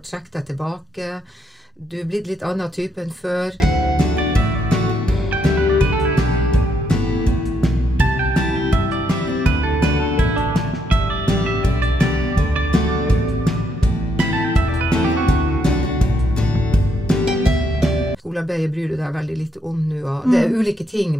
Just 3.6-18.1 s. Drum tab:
CC |--------|x-------|--------|--------|
HH |o-o-o-o-|--x-xxx-|x-x-xxx-|x-x-xxx-|
SD |--o---o-|--o---o-|--o---o-|--o---o-|
FT |--------|--------|--------|--------|
BD |o---o---|o---o---|o---o---|o---o---|

CC |--------|--------|--------|--------|
HH |x-x-xxx-|x-x-xxx-|x-x-xxx-|x-x-xxx-|
SD |--o---oo|--o---o-|--o---o-|--o---o-|
FT |--------|--------|--------|--------|
BD |o---o---|o---o---|o---o---|o---o---|

CC |--------|--------|
HH |x-x-xx--|o-o-o-o-|
SD |--o---o-|--o---o-|
FT |-------o|--------|
BD |o---o---|o---o---|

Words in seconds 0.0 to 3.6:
trukket deg tilbake du er blitt litt annen type enn før.